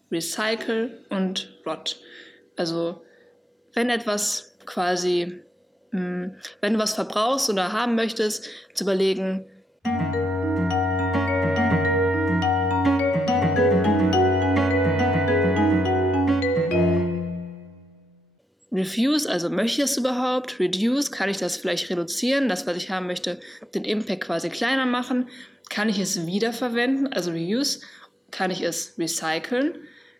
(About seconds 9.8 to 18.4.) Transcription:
<<
  \new Staff \with { instrumentName = "Marimba" } { \time 3/4 \key fis \major \tempo 4 = 105 fis''16 r16 ais'16 r8. fis''16 r16 ais''16 r16 cis''16 r16 | fis''16 r16 ais'16 r8. fis''16 r16 ais''16 r16 cis''16 r16 | fis''16 r16 gis'16 r16 gis''16 r16 fis''16 r16 gis''16 r16 b'16 r16 | fis''16 r16 gis'16 r16 gis''16 r16 fis''16 r16 gis''16 r16 b'16 r16 |
dis''8 r2 r8 | }
  \new Staff \with { instrumentName = "Soprano saxophone" } { \time 3/4 \key fis \major ais'2.~ | ais'2~ ais'8. r16 | b'2.~ | b'2~ b'8. r16 |
r2. | }
  \new Staff \with { instrumentName = "Vibraphone" } { \time 3/4 \key fis \major r8 ais'16 r16 dis'16 r8. cis'16 r8. | r8 ais'16 r16 dis'16 r8. cis'16 r8. | r8 b'16 r16 dis'16 r16 fis'16 r16 cis'16 r16 b'16 r16 | r8 b'16 r16 dis'16 r16 fis'16 r16 cis'16 r16 b'16 r16 |
eis'8 r2 r8 | }
  \new Staff \with { instrumentName = "Cello" } { \clef bass \time 3/4 \key fis \major ais16 dis16 r8. eis16 r8. cis'16 r16 dis16 | ais16 dis16 r8. eis16 r8. cis'16 r16 dis16 | b16 dis16 b16 fis16 gis16 fis16 r8. cis'16 r16 dis16 | b16 dis16 b16 fis16 gis16 fis16 r8. cis'16 r16 dis16 |
eis8 r2 r8 | }
  \new Staff \with { instrumentName = "Bass clarinet" } { \clef bass \time 3/4 \key fis \major fis,2.~ | fis,2. | fis,2.~ | fis,2. |
fis,8 r2 r8 | }
>>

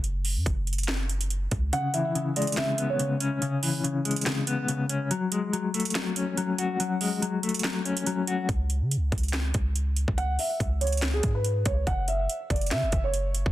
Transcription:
<<
  \new Staff \with { instrumentName = "Grand piano" } { \time 4/4 \key fis \dorian \tempo 4 = 142 r1 | fis''8 e''4 d''8 e''8. cis''4~ cis''16 | r1 | r1 |
r1 | r1 | fis''8 e''4 cis''8. gis'8 b'8. cis''8 | fis''8 e''4 d''8 e''8. cis''4~ cis''16 | }
  \new Staff \with { instrumentName = "Clean electric guitar" } { \clef bass \time 4/4 \key fis \dorian r1 | cis8 e8 cis8 gis8 cis8 b8 cis8 cis'8 | cis8 e8 cis8 gis8 cis8 b8 cis8 cis'8 | fis8 gis8 fis8 a8 fis8 cis'8 fis8 fis'8 |
fis8 gis8 fis8 a8 fis8 cis'8 fis8 fis'8 | r1 | r1 | r1 | }
  \new Staff \with { instrumentName = "808-style bass" } { \clef bass \time 4/4 \key fis \dorian fis,,8. fis,16 fis,,2~ fis,,8 cis,8 | r1 | r1 | r1 |
r1 | cis,8. cis16. cis,16. cis,4 cis,4~ cis,16 cis,16~ | cis,8 r8 cis,4. gis,4 cis,8 | fis,,4 r8 fis,,8 cis16 fis,,16 fis,,4~ fis,,16 fis,,16 | }
  \new DrumStaff \with { instrumentName = "Drums" } \drummode { \time 4/4 hh8 hho8 <hh bd>8 hh32 hh32 hh32 hh32 <hc sn>8 hh16 hh16 hh8 <hh bd>8 | hh8 hh8 hh8 hh32 hh32 hh32 hh32 <hc hh sn>8 hh8 hh8 hh8 | hh8 hho8 hh8 hh32 hh32 hh32 hh32 <hc hh sn>8 hh8 hh8 hh8 | hh8 hh8 hh8 hh32 hh32 hh32 hh32 <hc hh sn>8 hh8 hh8 hh8 |
hh8 hho8 hh8 hh32 hh32 hh32 hh32 <hc hh sn>8 hh16 hh16 hh8 hh8 | <hh bd>8 hh8 hh8 <hh bd>32 hh32 hh32 hh32 <hc hh sn>8 <hh bd>8 hh8 hh16 bd16 | hh8 hho8 <hh bd>8 hh32 hh32 hh32 hh32 <hc hh sn>8 <hh bd>8 hh8 <hh bd>8 | <hh bd>8 hh8 hh8 <hh bd>32 hh32 hh32 hh32 <hc hh sn>8 <hh bd>8 hh8 hh16 bd16 | }
>>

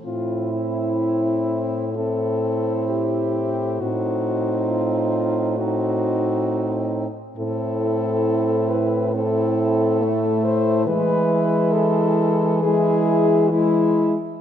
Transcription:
<<
  \new Staff \with { instrumentName = "French horn" } { \time 4/4 \key a \minor \tempo 4 = 67 f'8 e'4. a'4 g'4 | fis'4 f'4 fis'4. r8 | a'4. b'8 a'4. c''8 | b'4 a'4 gis'4 e'8 r8 | }
  \new Staff \with { instrumentName = "French horn" } { \time 4/4 \key a \minor e'2 e'2 | ees'2 ees'4. r8 | e'2 e'2 | e'2 e'4 e'8 r8 | }
  \new Staff \with { instrumentName = "French horn" } { \time 4/4 \key a \minor c'2 c'2 | c'2 c'4. r8 | c'2 c'4 a4 | gis2 gis4 gis8 r8 | }
  \new Staff \with { instrumentName = "French horn" } { \clef bass \time 4/4 \key a \minor a,1 | a,2.~ a,8 r8 | a,1 | e2.~ e8 r8 | }
>>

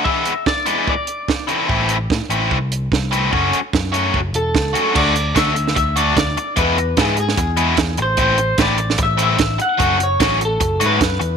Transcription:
<<
  \new Staff \with { instrumentName = "Clean electric guitar" } { \time 4/4 \key a \major \tempo 4 = 148 e''4 d''4 d''4. r8 | r1 | r2 r8 a'4. | d''4 e''4 e''8 d''8 d''4 |
b'4 gis'8 gis'2 c''8 | c''4 d''4 e''8 e''4 fis''8~ | fis''8 cis''4 a'4 b'4. | }
  \new Staff \with { instrumentName = "Overdriven electric guitar" } { \time 4/4 \key a \major <e gis b e'>8 r4 <e gis b e'>8 r4. <e a c' e'>8 | <e a c' e'>8 r4 <e a c' e'>8 r4. <e a c' e'>8 | <fis a cis' fis'>8 r4 <fis a cis' fis'>8 r4. <fis a cis' fis'>8 | <d a d' fis'>8 r8 <d a d' fis'>8 r4 <d a d' fis'>8 r4 |
<e gis b e'>8 r8 <e gis b e'>8 r4 <e gis b e'>8 r4 | <e a c' e'>8 r8 <e a c' e'>8 r4 <e a c' e'>8 r4 | <fis a cis' fis'>8 r8 <fis a cis' fis'>8 r4 <fis a cis' fis'>8 r4 | }
  \new Staff \with { instrumentName = "Picked electric bass" } { \clef bass \time 4/4 \key a \major r1 | a,,4 a,16 r16 a,,8 c,4 c,4 | fis,,8 r8 fis,4 fis,,8 e,,8 cis,8 r8 | d,4 d,4 d,4 d,8 r8 |
e,4 gis,4 e,4 e,8 a,,8~ | a,,4 a,,4 a,,4 a,,8 r8 | fis,,4 a,,4 fis,,8 gis,8 fis,8 e,8 | }
  \new DrumStaff \with { instrumentName = "Drums" } \drummode { \time 4/4 bd8 hh8 <bd sn>8 hh8 bd8 hh8 <bd sn>8 hh8 | bd8 hh8 <bd sn>8 hh8 bd8 hh8 <bd sn>8 hh8 | bd8 hh8 <bd sn>8 hh8 bd8 hh8 <bd sn>8 hh8 | <cymc bd>8 hh8 <hh bd sn>8 hh16 sn16 <hh bd>8 hh8 <hh bd sn>8 hh8 |
<hh bd>8 hh8 <hh bd sn>8 hh16 sn16 <hh bd>8 hh8 <hh bd sn>8 hh8 | <hh bd>8 hh8 <hh bd sn>8 hh16 sn16 <hh bd>8 hh8 <hh bd sn>8 hh8 | <hh bd>8 hh8 <hh bd sn>8 hh8 <hh bd>8 hh8 <hh bd sn>8 hh8 | }
>>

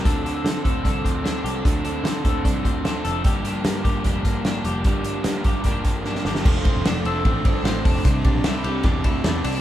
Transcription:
<<
  \new Staff \with { instrumentName = "Clean electric guitar" } { \time 4/4 \key f \major \tempo 4 = 150 <d a'>8 d'8 c'8 a'8 d'8 c'8 d'8 g'16 a'16 | <d a'>8 d'8 c'8 a'8 d'8 c'8 d'8 a'8 | <g, g'>8 d'8 bes8 g'8 d'8 bes8 d'8 g'8 | <g, g'>8 d'8 bes8 g'8 d'8 bes8 d'8 g'8 |
f8 c'8 d'8 a'8 c'8 d'8 c'8 d'8 | c8 d'8 e'8 g'8 d'8 e'8 d'8 d'16 e'16 | }
  \new Staff \with { instrumentName = "Overdriven electric guitar" } { \time 4/4 \key f \major <d f c' d' a'>8 <c' d' a'>8 <f c' d' a'>8 <c' d' a'>8 <d f c' d' a'>4 <f c' d' a'>4 | <d f c' d' a'>8 <c' d' a'>8 <f c' d' a'>8 <c' d' a'>8 <d f c' d' a'>4 <f c' d' a'>4 | <g, d f bes d' g'>8 <f bes d' g'>8 <f bes d' g'>8 <f bes d' g'>8 <g, d f bes d' g'>4 <f bes d' g'>4 | <g, d f bes d' g'>4 <f bes d' g'>8 <f bes d' g'>8 <g, d f bes d' g'>4 <f bes d' g'>4 |
<f a d' a' c''>8 <d' a' c''>8 <f a d' a' c''>8 <d' a' c''>8 <a d' a' c''>8 <d' a' c''>8 <f a d' a' c''>4 | <c e c' d' g'>8 <c' d' g'>8 <c e c' d' g'>8 <c' d' g'>8 <e c' d' g'>8 <c' d' g'>8 <c e c' d' g'>4 | }
  \new Staff \with { instrumentName = "Picked electric bass" } { \clef bass \time 4/4 \key f \major d,4 d8 d,8 c,8 d,4 c,8 | d,4 d8 d,8 c,8 d,4 f,,8 | g,,4 g,8 g,,8 f,,8 g,,4 f,,8 | g,,4 g,8 g,,8 f,,8 g,,4 g,,8 |
f,,8. e,,16 f,,8 f,,8 a,,8 g,,8 a,,8 f,,8 | c,8. bes,,16 c,8 c,8 e,8 d,8 e,8 c,8 | }
  \new DrumStaff \with { instrumentName = "Drums" } \drummode { \time 4/4 <hh bd>8 hh8 <hh sn>8 <hh bd>8 <hh bd>8 <hh bd>8 <hh sn>8 hh8 | <hh bd>8 hh8 <hh sn>8 <hh bd>8 <hh bd sn>8 <hh bd>8 <hh sn>8 hh8 | <hh bd>8 hh8 <hh sn>8 <hh bd>8 <hh bd>8 <hh bd>8 <hh sn>8 hh8 | <hh bd>8 hh8 <hh sn>8 <hh bd>8 <hh bd>8 <hh bd>8 sn16 sn16 sn16 sn16 |
<cymc bd>8 <bd cymr>8 <cymr sn>8 cymr8 <bd cymr>8 <bd cymr>8 <cymr sn>8 <hho bd cymr>8 | <hhp bd cymr>8 <bd cymr>8 <cymr sn>8 cymr8 <bd cymr sn>8 <bd cymr>8 <cymr sn>8 <hho cymr>8 | }
>>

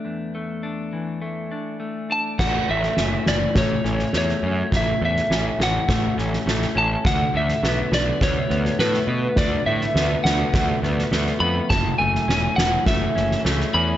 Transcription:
<<
  \new Staff \with { instrumentName = "Electric slide guitar" } { \time 4/4 \key a \major \tempo 4 = 103 r2. r8 a''8 | fis''8 e''4 d''8 cis''4 cis''4 | e''8 e''4 fis''4 r4 a''8 | fis''8 e''4 d''8 cis''4 b'4 |
d''8 e''4 fis''4 r4 b''8 | a''8 gis''4 fis''8 e''4 r8 b''8 | }
  \new Staff \with { instrumentName = "Clean electric guitar" } { \time 4/4 \key a \major <e, a d'>8 a8 d'8 e8 a8 d'8 a8 d'8 | a,8 a8 cis'8 e8 a8 cis'8 a8 cis'8 | a,8 a8 cis'8 e8 a8 cis'8 a8 cis'8 | d8 a8 b8 d8 a8 b8 a8 b8 |
d8 a8 b8 d8 a8 b8 a8 b8 | fis,8 a8 cis'8 e8 a8 cis'8 a8 cis'8 | }
  \new Staff \with { instrumentName = "Picked electric bass" } { \clef bass \time 4/4 \key a \major r1 | a,,8 a,,8 fis,,8 fis,,8 a,,8 a,,8 e,8 fis,8 | a,,8 e,8 a,,8 a,,8 a,,8 a,,8 a,,8 a,,8 | d,8 d,8 b,,8 b,,8 d,8 d,8 a,8 b,8 |
d,8 a,8 d,8 d,8 d,8 d,8 d,8 f,8 | fis,,8 fis,,8 e,,8 e,,8 fis,,8 fis,,8 cis,8 e,8 | }
  \new DrumStaff \with { instrumentName = "Drums" } \drummode { \time 4/4 r4 r4 r4 r4 | <cymc bd sn>8. sn16 sn8 sn8 <bd sn>8 sn16 sn16 sn16 sn8. | <bd sn>8. sn16 sn8 sn8 <bd sn>8 sn16 sn16 sn16 sn8. | <bd sn>8. sn16 sn8 sn8 <bd sn>8 sn16 sn16 sn16 sn8. |
<bd sn>8. sn16 sn8 sn8 <bd sn>8 sn16 sn16 sn16 sn8. | <bd sn>8. sn16 sn8 sn8 <bd sn>8 sn16 sn16 sn16 sn8. | }
>>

